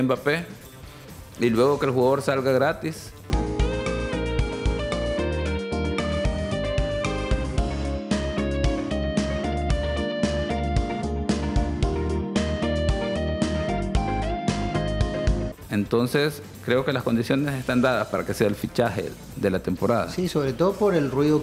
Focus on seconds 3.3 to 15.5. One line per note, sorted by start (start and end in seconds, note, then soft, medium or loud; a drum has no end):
3.30 3.52 A#1 loud
3.30 3.40 D#3 medium
3.30 3.50 G#3 medium
3.30 3.54 A#3 loud
3.30 3.40 C4 medium
3.30 3.54 C4 loud
3.30 3.46 C4 medium
3.30 3.54 D#4 loud
3.30 3.45 D#4 medium
3.30 3.40 G4 loud
3.30 3.54 G#4 loud
3.30 3.45 A#4 medium
3.30 kick loud
3.30 closed hi-hat medium
3.46 muted clean electric guitar stroke soft
3.46 closed hi-hat soft
3.59 3.79 A#1 medium
3.59 3.80 A#3 medium
3.59 3.80 C4 medium
3.59 3.81 D#4 medium
3.59 3.81 G#4 loud
3.59 4.20 C5 medium
3.59 muted clean electric guitar stroke soft
3.59 kick medium
3.59 closed hi-hat medium
3.72 3.84 G#3 medium
3.72 3.85 C4 soft
3.72 3.85 D#4 medium
3.72 3.85 A#4 medium
3.72 closed hi-hat medium
3.85 4.05 A#1 loud
3.85 4.07 A#3 medium
3.85 4.07 C4 medium
3.85 4.07 D#4 medium
3.85 4.07 G#4 medium
3.85 muted clean electric guitar stroke soft
3.85 cross-stick loud
3.85 closed hi-hat medium
3.99 muted clean electric guitar stroke soft
3.99 closed hi-hat soft
4.12 4.41 A#1 medium
4.12 4.25 G#3 medium
4.12 4.33 A#3 medium
4.12 4.24 C4 medium
4.12 4.33 C4 medium
4.12 4.24 D#4 medium
4.12 4.34 D#4 medium
4.12 4.34 G#4 medium
4.12 4.24 A#4 medium
4.12 closed hi-hat medium
4.20 4.39 A#4 medium
4.25 4.37 G#3 medium
4.25 4.37 C4 medium
4.25 4.38 D#4 medium
4.25 4.38 A#4 medium
4.25 closed hi-hat medium
4.38 4.50 F3 medium
4.38 4.60 A#3 medium
4.38 4.60 C4 medium
4.38 4.50 D#4 medium
4.38 4.60 D#4 medium
4.38 4.50 G#4 medium
4.38 4.60 G#4 medium
4.38 4.76 A#4 medium
4.38 muted clean electric guitar stroke soft
4.38 kick medium
4.38 closed hi-hat medium
4.51 4.63 G#3 medium
4.51 4.64 C4 medium
4.51 4.64 D#4 medium
4.51 4.65 A#4 medium
4.51 closed hi-hat medium
4.65 4.85 A#1 medium
4.65 4.78 G#3 medium
4.65 4.86 A#3 medium
4.65 4.77 C4 medium
4.65 4.86 C4 medium
4.65 4.77 D#4 medium
4.65 4.87 D#4 medium
4.65 4.87 G#4 medium
4.65 4.77 A#4 medium
4.65 kick medium
4.65 closed hi-hat medium
4.78 5.19 D5 loud
4.78 muted clean electric guitar stroke soft
4.78 closed hi-hat soft
4.91 5.11 A#1 medium
4.91 5.12 A#3 medium
4.91 5.13 C4 medium
4.91 5.13 D#4 medium
4.91 5.13 F4 loud
4.91 muted clean electric guitar stroke soft
4.91 cross-stick loud
4.91 closed hi-hat medium
5.05 muted clean electric guitar stroke soft
5.05 closed hi-hat soft
5.18 5.57 D#2 medium
5.18 5.31 G3 medium
5.18 5.61 G3 medium
5.18 5.42 G3 medium
5.18 5.31 D4 medium
5.18 5.61 D4 medium
5.18 5.61 D#4 medium
5.18 5.30 F4 medium
5.18 5.41 F4 medium
5.18 5.62 F4 medium
5.18 5.30 A#4 medium
5.18 5.42 A#4 loud
5.18 5.46 C5 medium
5.18 closed hi-hat medium
5.31 5.43 G3 medium
5.31 5.44 D4 medium
5.31 5.44 F4 medium
5.31 5.44 A#4 medium
5.31 closed hi-hat medium
5.45 5.62 G3 medium
5.45 5.57 D4 medium
5.45 5.57 F4 medium
5.45 6.00 A#4 medium
5.45 5.56 A#4 medium
5.45 closed hi-hat medium
5.58 muted clean electric guitar stroke soft
5.58 closed hi-hat soft
5.71 5.91 D#2 medium
5.71 5.93 G3 medium
5.71 5.93 D4 medium
5.71 5.93 D#4 medium
5.71 5.93 F4 medium
5.71 muted clean electric guitar stroke soft
5.71 closed hi-hat medium
5.84 5.97 G3 soft
5.84 5.97 D4 soft
5.84 5.97 F4 soft
5.84 5.97 A#4 medium
5.84 closed hi-hat medium
5.98 6.18 D#2 loud
5.98 6.19 G3 medium
5.98 6.19 D4 medium
5.98 6.19 D#4 medium
5.98 6.20 F4 medium
5.98 6.25 D5 medium
5.98 muted clean electric guitar stroke soft
5.98 cross-stick loud
5.98 closed hi-hat medium
6.11 muted clean electric guitar stroke soft
6.11 closed hi-hat soft
6.24 6.44 D#2 loud
6.24 6.37 G3 medium
6.24 6.46 G3 medium
6.24 6.37 D4 medium
6.24 6.46 D4 medium
6.24 6.46 D#4 medium
6.24 6.37 F4 medium
6.24 6.46 G4 medium
6.24 6.36 A#4 medium
6.24 6.52 D#5 medium
6.24 kick medium
6.24 closed hi-hat medium
6.37 6.50 G3 soft
6.37 6.51 D4 medium
6.37 6.51 F4 medium
6.37 6.51 A#4 medium
6.37 closed hi-hat soft
6.50 6.71 G#1 loud
6.50 6.63 D#3 medium
6.50 6.72 G#3 medium
6.50 6.72 C4 medium
6.50 6.63 C4 medium
6.50 6.72 D#4 medium
6.50 6.72 G4 medium
6.50 6.63 G4 medium
6.50 7.04 D5 medium
6.50 muted clean electric guitar stroke soft
6.50 closed hi-hat medium
6.64 6.76 G#3 medium
6.64 6.76 D#4 medium
6.64 6.77 G4 medium
6.64 6.77 C5 medium
6.64 closed hi-hat medium
6.77 6.97 G#1 medium
6.77 6.91 G#3 medium
6.77 6.99 G#3 medium
6.77 6.99 C4 medium
6.77 6.90 D#4 medium
6.77 6.99 D#4 medium
6.77 6.90 G4 medium
6.77 6.99 G4 medium
6.77 6.90 C5 medium
6.77 kick medium
6.77 closed hi-hat medium
6.91 muted clean electric guitar stroke soft
6.91 closed hi-hat soft
7.04 7.24 G#1 medium
7.04 7.25 G#3 medium
7.04 7.26 C4 medium
7.04 7.26 D#4 medium
7.04 7.26 G4 loud
7.04 7.42 C5 medium
7.04 muted clean electric guitar stroke soft
7.04 cross-stick loud
7.04 closed hi-hat medium
7.18 muted clean electric guitar stroke soft
7.18 closed hi-hat soft
7.30 7.50 C2 medium
7.30 7.65 D#3 medium
7.30 7.52 G#3 medium
7.30 7.44 G#3 medium
7.30 7.52 C4 medium
7.30 7.65 C#4 medium
7.30 7.44 D#4 medium
7.30 7.52 D#4 medium
7.30 7.65 G4 loud
7.30 7.43 G4 medium
7.30 7.52 G4 medium
7.30 7.43 C5 medium
7.30 kick medium
7.30 closed hi-hat medium
7.44 7.57 G#3 soft
7.44 7.57 D#4 medium
7.44 7.58 G4 soft
7.44 7.57 C5 medium
7.44 closed hi-hat medium
7.57 7.96 C#2 loud
7.57 9.42 D#3 medium
7.57 7.78 G#3 loud
7.57 11.78 G#3 medium
7.57 7.79 C#4 loud
7.57 9.42 C#4 medium
7.57 7.79 D#4 loud
7.57 11.78 F4 medium
7.57 7.79 F4 loud
7.57 kick loud
7.57 crash medium
7.70 7.83 G#3 medium
7.70 7.83 D#4 medium
7.70 7.83 F4 medium
7.70 7.84 C#5 medium
7.83 8.05 G#3 medium
7.83 7.97 G#3 medium
7.83 8.05 C#4 medium
7.83 7.97 D#4 medium
7.83 8.05 D#4 medium
7.83 7.96 F4 medium
7.83 8.05 F4 medium
7.83 7.96 C#5 medium
7.83 closed hi-hat medium
7.97 muted clean electric guitar stroke soft
8.11 8.30 C#2 medium
8.11 8.32 G#3 medium
8.11 8.32 C#4 medium
8.11 8.32 D#4 medium
8.11 8.32 F4 medium
8.11 8.37 D#5 medium
8.11 muted clean electric guitar stroke soft
8.11 snare loud
8.11 closed hi-hat medium
8.24 muted clean electric guitar stroke soft
8.37 8.66 C#2 loud
8.37 8.58 G#3 medium
8.37 8.54 G#3 medium
8.37 8.58 C#4 medium
8.37 8.58 D#4 medium
8.37 8.50 D#4 medium
8.37 8.50 F4 medium
8.37 8.59 F4 medium
8.37 8.64 C#5 medium
8.37 8.50 C#5 medium
8.37 closed hi-hat medium
8.51 muted clean electric guitar stroke soft
8.51 closed hi-hat medium
8.63 8.84 G#3 medium
8.63 8.84 C#4 medium
8.63 8.85 D#4 medium
8.63 8.85 F4 loud
8.63 8.72 C#5 medium
8.63 muted clean electric guitar stroke soft
8.63 kick medium
8.63 closed hi-hat medium
8.78 8.89 G#3 medium
8.78 8.90 D#4 medium
8.78 8.90 F4 medium
8.78 8.90 C#5 medium
8.90 9.10 C#2 medium
8.90 9.11 G#3 medium
8.90 9.11 C#4 medium
8.90 9.12 D#4 medium
8.90 9.12 G4 medium
8.90 9.44 D#5 medium
8.90 muted clean electric guitar stroke soft
8.90 closed hi-hat medium
9.04 muted clean electric guitar stroke soft
9.16 9.36 C#2 medium
9.16 9.37 G#3 medium
9.16 9.38 C#4 medium
9.16 9.38 D#4 medium
9.16 9.38 F4 medium
9.16 muted clean electric guitar stroke soft
9.16 snare loud
9.16 closed hi-hat medium
9.30 9.42 G#3 soft
9.30 9.43 D#4 medium
9.30 9.43 F4 medium
9.30 9.43 C#5 medium
9.43 10.01 D2 medium
9.43 11.80 D3 medium
9.43 9.86 G#3 medium
9.43 9.60 G#3 medium
9.43 9.86 A#3 medium
9.43 13.91 A#3 medium
9.43 9.56 D4 medium
9.43 9.86 D4 medium
9.43 9.56 F4 medium
9.43 9.86 F4 medium
9.43 9.56 A#4 medium
9.43 9.70 F5 loud
9.43 closed hi-hat medium
9.57 muted clean electric guitar stroke soft
9.57 closed hi-hat medium
9.70 9.96 D5 loud
9.70 muted clean electric guitar stroke soft
9.70 kick loud
9.70 closed hi-hat medium
9.83 9.95 G#3 medium
9.83 9.96 D4 medium
9.83 9.96 F4 medium
9.83 9.96 A#4 medium
9.96 10.17 G#3 medium
9.96 10.10 G#3 medium
9.96 10.17 A#3 medium
9.96 10.09 D4 medium
9.96 10.18 D4 medium
9.96 10.18 F4 medium
9.96 10.09 F4 medium
9.96 10.09 A#4 medium
9.96 10.50 D5 medium
9.96 closed hi-hat medium
10.10 muted clean electric guitar stroke soft
10.23 10.42 D2 loud
10.23 10.44 G#3 medium
10.23 10.44 A#3 medium
10.23 10.44 D4 medium
10.23 10.45 F4 medium
10.23 muted clean electric guitar stroke soft
10.23 snare loud
10.23 closed hi-hat medium
10.37 muted clean electric guitar stroke soft
10.50 10.79 D2 loud
10.50 10.71 G#3 medium
10.50 10.66 G#3 medium
10.50 10.71 A#3 medium
10.50 10.63 D4 medium
10.50 10.71 D4 medium
10.50 10.62 F4 medium
10.50 10.71 F4 medium
10.50 10.62 A#4 medium
10.50 10.99 F5 medium
10.50 closed hi-hat medium
10.63 muted clean electric guitar stroke soft
10.63 closed hi-hat soft
10.76 10.97 G#3 medium
10.76 10.97 A#3 medium
10.76 10.97 D4 medium
10.76 10.98 F4 loud
10.76 muted clean electric guitar stroke soft
10.76 kick loud
10.76 closed hi-hat medium
10.90 11.02 G#3 medium
10.90 11.02 D4 medium
10.90 11.02 F4 medium
10.90 11.02 A#4 medium
11.03 11.22 D2 medium
11.03 11.24 G#3 medium
11.03 11.24 A#3 medium
11.03 11.24 D4 medium
11.03 11.24 G#4 medium
11.03 muted clean electric guitar stroke soft
11.03 closed hi-hat medium
11.16 muted clean electric guitar stroke soft
11.29 11.49 D2 loud
11.29 11.50 G#3 medium
11.29 11.51 A#3 medium
11.29 11.51 D4 medium
11.29 11.51 F4 medium
11.29 muted clean electric guitar stroke soft
11.29 snare loud
11.29 closed hi-hat loud
11.43 11.55 G#3 medium
11.43 11.55 D4 medium
11.43 11.55 F4 medium
11.43 11.56 A#4 medium
11.56 11.75 D2 medium
11.56 11.77 G#3 medium
11.56 11.73 G#3 medium
11.56 11.77 A#3 medium
11.56 11.69 D4 medium
11.56 11.77 D4 medium
11.56 11.68 F4 medium
11.56 11.77 F4 medium
11.56 11.68 A#4 medium
11.56 kick medium
11.56 closed hi-hat medium
11.69 muted clean electric guitar stroke soft
11.82 12.21 D#2 loud
11.82 15.52 D#3 medium
11.82 12.03 G3 loud
11.82 13.93 G3 medium
11.82 12.04 A#3 loud
11.82 12.04 D#4 loud
11.82 13.93 F4 medium
11.82 12.04 F4 loud
11.82 muted clean electric guitar stroke soft
11.82 kick loud
11.82 closed hi-hat medium
11.96 12.08 G3 medium
11.96 12.08 A#3 medium
11.96 12.08 F4 medium
11.96 12.09 A#4 medium
12.09 12.22 G3 medium
12.09 12.30 G3 medium
12.09 12.22 A#3 medium
12.09 12.30 A#3 medium
12.09 12.30 D#4 medium
12.09 12.21 F4 medium
12.09 12.31 F4 medium
12.09 12.21 A#4 medium
12.09 closed hi-hat medium
12.22 muted clean electric guitar stroke soft
12.35 12.55 D#2 loud
12.35 12.56 G3 medium
12.35 12.57 A#3 medium
12.35 12.57 D#4 medium
12.35 12.57 F4 medium
12.35 12.63 D#5 medium
12.35 muted clean electric guitar stroke soft
12.35 snare loud
12.35 closed hi-hat medium
12.49 muted clean electric guitar stroke soft
12.61 12.91 D#2 loud
12.61 12.83 G3 medium
12.61 12.79 G3 medium
12.61 12.83 A#3 medium
12.61 12.74 A#3 medium
12.61 12.83 D#4 medium
12.61 12.74 F4 medium
12.61 12.83 F4 medium
12.61 12.74 A#4 loud
12.61 12.88 D5 medium
12.61 closed hi-hat medium
12.75 muted clean electric guitar stroke medium
12.75 closed hi-hat medium
12.88 13.09 G3 medium
12.88 13.09 A#3 medium
12.88 13.10 D#4 medium
12.88 13.10 G4 loud
12.88 13.16 D5 medium
12.88 muted clean electric guitar stroke soft
12.88 kick loud
12.88 closed hi-hat loud
13.01 13.14 G3 medium
13.01 13.14 A#3 medium
13.01 13.15 F4 medium
13.01 13.15 A#4 medium
13.15 13.35 D#2 medium
13.15 13.36 G3 medium
13.15 13.36 A#3 medium
13.15 13.36 D#4 medium
13.15 13.37 G4 medium
13.15 13.69 D#5 medium
13.15 closed hi-hat medium
13.28 muted clean electric guitar stroke soft
13.41 13.61 D#2 loud
13.41 13.62 G3 medium
13.41 13.63 A#3 medium
13.41 13.63 D#4 medium
13.41 13.63 F4 medium
13.41 muted clean electric guitar stroke medium
13.41 snare loud
13.41 closed hi-hat medium
13.55 13.67 G3 soft
13.55 13.67 A#3 medium
13.55 13.68 F4 medium
13.55 13.68 A#4 medium
13.68 13.87 G1 medium
13.68 13.85 G3 medium
13.68 13.89 G3 medium
13.68 13.81 A#3 medium
13.68 13.89 A#3 medium
13.68 13.89 D#4 medium
13.68 13.81 F4 medium
13.68 13.90 F4 medium
13.68 13.81 A#4 medium
13.68 13.77 F5 loud
13.68 closed hi-hat medium
13.82 muted clean electric guitar stroke soft
13.82 closed hi-hat medium
13.95 14.33 G#1 loud
13.95 14.16 G#3 medium
13.95 15.52 G#3 medium
13.95 15.52 C4 medium
13.95 14.16 C4 medium
13.95 14.16 D#4 medium
13.95 15.52 F4 medium
13.95 14.16 F4 loud
13.95 14.23 G5 loud
13.95 muted clean electric guitar stroke soft
13.95 kick loud
13.95 closed hi-hat loud
14.08 14.20 C4 medium
14.08 14.20 F4 medium
14.08 14.21 G#4 medium
14.08 14.21 C5 medium
14.21 14.42 G#3 medium
14.21 14.34 C4 medium
14.21 14.42 C4 medium
14.21 14.43 D#4 medium
14.21 14.34 F4 medium
14.21 14.43 F4 medium
14.21 14.34 G#4 medium
14.21 14.33 C5 medium
14.21 14.71 F5 loud
14.21 closed hi-hat medium
14.35 muted clean electric guitar stroke soft
14.48 14.67 G#1 loud
14.48 14.69 G#3 medium
14.48 14.69 C4 medium
14.48 14.69 D#4 medium
14.48 14.69 F4 medium
14.48 muted clean electric guitar stroke soft
14.48 snare loud
14.48 closed hi-hat medium
14.61 muted clean electric guitar stroke soft
14.74 15.03 G#1 loud
14.74 14.95 G#3 medium
14.74 14.91 C4 medium
14.74 14.95 C4 medium
14.74 14.96 D#4 medium
14.74 14.87 F4 medium
14.74 14.96 F4 medium
14.74 14.87 G#4 medium
14.74 14.86 C5 medium
14.74 15.24 D#5 medium
14.74 closed hi-hat medium
14.88 muted clean electric guitar stroke medium
14.88 closed hi-hat medium
15.00 15.22 G#3 medium
15.00 15.22 C4 medium
15.00 15.22 D#4 medium
15.00 15.22 F4 loud
15.00 muted clean electric guitar stroke soft
15.00 kick loud
15.00 closed hi-hat loud
15.14 15.26 C4 medium
15.14 15.26 F4 medium
15.14 15.26 G#4 medium
15.14 15.27 C5 medium
15.27 15.46 G#1 medium
15.27 15.48 G#3 medium
15.27 15.48 C4 medium
15.27 15.49 D#4 medium
15.27 15.49 F4 medium
15.27 muted clean electric guitar stroke soft
15.27 kick medium
15.27 closed hi-hat medium
15.41 muted clean electric guitar stroke soft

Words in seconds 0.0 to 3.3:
Mbappé y luego que el jugador salga gratis.